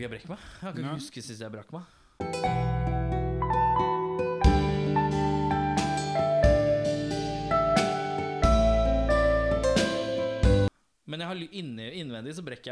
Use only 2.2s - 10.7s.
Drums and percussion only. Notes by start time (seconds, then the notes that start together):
4.44 kick, ride
5.11 ride
5.77 snare, ride
6.43 kick, ride
6.84 ride
7.10 ride
7.76 snare, ride
8.43 kick, ride
9.10 ride
9.76 snare, ride
10.43 kick, ride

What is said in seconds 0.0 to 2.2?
ikke jeg brekker meg. Jeg kan ikke Nei. huske sist jeg brakk meg.